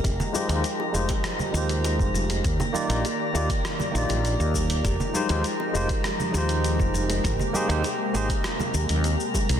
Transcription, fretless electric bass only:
X:1
M:4/4
L:1/16
Q:1/4=100
K:Fdor
V:1 name="Fretless electric bass" clef=bass
F,,, z2 E,, z2 F,,, z3 E,,3 F,,, F,,,2 | E,, z2 B,,, z2 E,, z3 B,,, B,,,2 E,,3 | F,,, z2 E,, z2 F,,, z3 E,,3 F,,, F,,,2 | A,,, z2 E,, z2 A,,, z3 E,, E,,2 z2 C,, |]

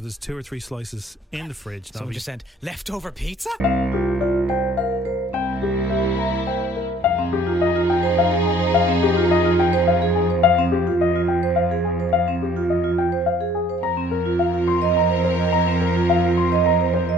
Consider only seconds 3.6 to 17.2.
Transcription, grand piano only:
X:1
M:3/4
L:1/16
Q:1/4=106
K:Gphr
V:1 name="Grand piano"
f z G z d z g z f z B z | g z G z =e z b z g z B z | [K:Fm] f z G z e z g z f z A z | f z G z e z g z f z A z |
f z G z e z g z f z A z | f z G z e z g z f z A z | b z B z f z c' z b z c z | b z B z f z c' z b z c z |]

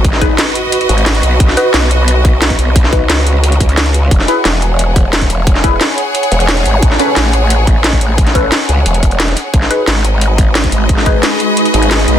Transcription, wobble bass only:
X:1
M:4/4
L:1/8
Q:1/4=177
K:G#phr
V:1 name="Wobble bass" clef=bass
G,,,2 z3 G,,,2 B,,, | B,,, z B,,,4- B,,, B,,,- | B,,,2 C,,3 C,,3 | E,,, z E,,,4- E,,, E,,,- |
E,,,2 z3 E,,,2 G,,, | A,,, z A,,,4- A,,, A,,,- | A,,,2 z C,, E,,,3 z | G,,, z G,,,4- G,,, G,,,- |
G,,,2 z3 G,,,2 B,,, |]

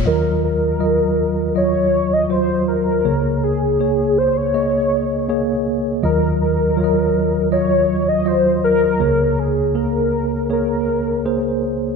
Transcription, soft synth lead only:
X:1
M:4/4
L:1/16
Q:1/4=80
K:Ebdor
V:1 name="Soft synth lead"
B2 B6 d3 e c2 B2- | B2 A4 c d6- d z2 | B2 B6 d3 e c2 B2- | B2 A2 B4 B6 z2 |]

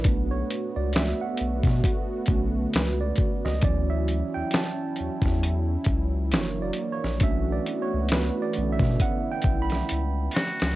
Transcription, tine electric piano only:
X:1
M:4/4
L:1/16
Q:"Swing 16ths" 1/4=67
K:Bm
V:1 name="Tine electric piano"
B c2 d e f4 z3 B d2 ^d | d e2 g a4 z4 (3c2 d2 c2 | (3e2 d2 c2 (3B2 d2 e2 (3f2 g2 b2- b3 z |]
V:2 name="Tine electric piano"
[A,B,D]8- [A,B,D]2 [D,A,C]2 z4 | [E,F,C]12 [E,^A,D]2 z2 | [A,CD]6 [D,A,C]2 z8 |]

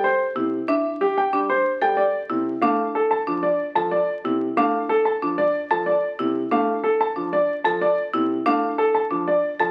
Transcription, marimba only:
X:1
M:6/4
L:1/8
Q:1/4=185
K:F
V:1 name="Marimba"
z2 E z D z3 D z2 A | z2 E z D z3 D z2 A | z2 E z D z3 D z2 A | z2 E z D z3 D z2 A |
z2 E z D z3 D z2 A |]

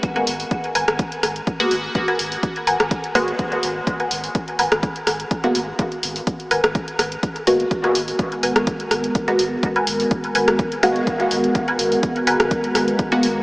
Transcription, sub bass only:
X:1
M:4/4
L:1/16
Q:"Swing 16ths" 1/4=125
K:G#m
V:1 name="Sub bass" clef=bass
z2 G,,, z3 G,,, G,,, z2 G,,, z3 G,,, z | z2 G,,, z3 G,,, G,,, z2 G,,, z3 G,,, z | z2 G,,, z3 G,,, G,,, z2 G,,, z3 G,,, z | z2 G,,, z3 G,,, G,,, z2 G,,, z3 G,,, z |
z2 G,,, z3 G,,, G,,, z2 G,,, z3 G,,, z | z2 G,,, z3 G,,, G,,, z2 G,,, z3 G,,, z | z2 G,,, z3 G,,, G,,, z2 G,,, z3 G,,, z |]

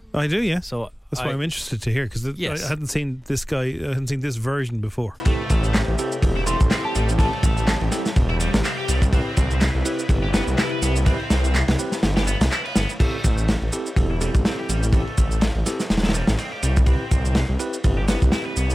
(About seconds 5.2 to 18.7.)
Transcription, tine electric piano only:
X:1
M:4/4
L:1/8
Q:"Swing 16ths" 1/4=124
K:Am
V:1 name="Tine electric piano"
[CEGA] z2 [CEGA] [CEGA] [CEGA]3 | [CEGA] z2 [CEGA] z4 | [CEGB] z2 [CEGB] [CEGB] [CEGB]3 | [CEGB] z2 [CEGB] z4 |
[CEGA] z2 [CEGA] [CEGA] [CEGA]3 | [CEGA] z2 [CEGA] z4 | [CEGB] z2 [CEGB] [CEGB] [CEGB]3 |]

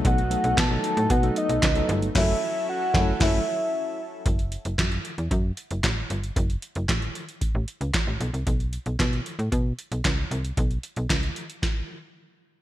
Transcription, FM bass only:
X:1
M:4/4
L:1/16
Q:1/4=114
K:F#dor
V:1 name="FM bass" clef=bass
B,,,3 B,,, B,,2 z A,, B,,2 z B,,, C,,2 =G,,,2 | F,,,2 z4 F,,,2 F,,,2 z6 | F,,,3 F,,, F,,2 z E,, F,,2 z F,,, A,,,2 =G,,,2 | F,,,2 z F,,, A,,,2 z3 A,,, z C,, z A,,, B,,, ^B,,, |
B,,,3 B,,, B,,2 z A,, B,,2 z B,,, C,,2 ^B,,,2 | B,,,2 z B,,, C,,2 z8 z2 |]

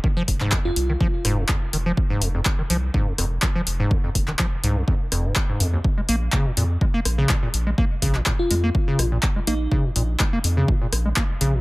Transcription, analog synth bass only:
X:1
M:4/4
L:1/8
Q:"Swing 16ths" 1/4=124
K:Fm
V:1 name="Analog synth bass" clef=bass
z F,,, z C,, z F,,, z F,,, | z F,,, z C,, z F,,, z F,,, | z F,,, z C,, z F,,, z F,, | z B,,, z F,, z B,,, z B,,, |
z B,,, z F,, z B,,, z B,,, | z B,,, z F,, z B,,, z B,,, |]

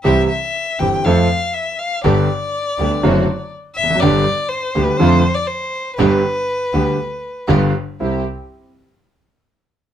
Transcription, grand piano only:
X:1
M:4/4
L:1/16
Q:1/4=121
K:C
V:1 name="Grand piano" clef=bass
[C,,C,E,G,CG]2 z4 [G,,,G,,E,G,CG]2 [F,,F,A,CA]2 z6 | [G,,,G,,D,G,B,G]2 z4 [D,,D,G,B,G]2 [^F,,D,^F,A,C^F]2 z4 z/2 E,,/2 =F,,/2 ^F,,/2 | [G,,,G,,D,G,B,G]2 z4 [D,,D,G,B,G]2 [F,,D,F,A,F]2 z6 | [G,,,G,,D,G,B,G]2 z4 [D,,D,G,B,G]2 z4 [G,,,G,,D,G,B,F]2 z2 |
[C,,G,CE]2 z12 z2 |]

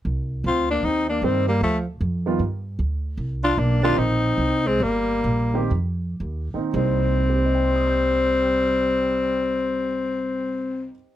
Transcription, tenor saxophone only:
X:1
M:4/4
L:1/8
Q:"Swing" 1/4=139
K:Cm
V:1 name="Tenor saxophone"
z2 F D E D C B, | =A, z6 z | z F D F E3 C | B,4 z4 |
C8- | C8 |]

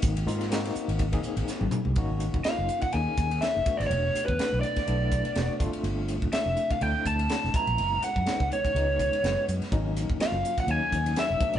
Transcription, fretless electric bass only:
X:1
M:4/4
L:1/16
Q:"Swing 16ths" 1/4=124
K:Gblyd
V:1 name="Fretless electric bass" clef=bass
A,,,2 A,,4 z A,,,3 z A,,, z A,,, z C,, | A,,,3 G,,, z G,,, z2 E,, z E,,2 z G,,, z A,,, | =E,,,2 z =E,, z =B,,, z2 B,,,3 z E,,, z =G,,, z | =G,,,3 F,,, z F,,, z2 =D,, z D,,2 z F,,, z B,,, |
G,,,2 z G,, z D,, z2 D,,3 z G,,, z G,, z | A,,,3 G,,, z G,,, z2 E,, z E,,2 z F,,, z A,,, |]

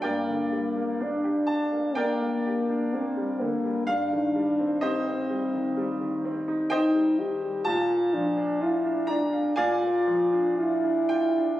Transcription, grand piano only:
X:1
M:4/4
L:1/16
Q:1/4=63
K:Gm
V:1 name="Grand piano"
[Bdg]6 a2 [Bdg]8 | f4 [Gce]8 [ceg]4 | [K:Bblyd] a6 b2 [df^g]6 =g2 |]
V:2 name="Grand piano"
G,, D, G, B, D G D B, D B, G D B, G, D, G, | G,, E, G, C E C G, E, G, E, C E C G, E, G, | [K:Bblyd] B,, B, F, D F D d f B,, B, F, D F D F D |]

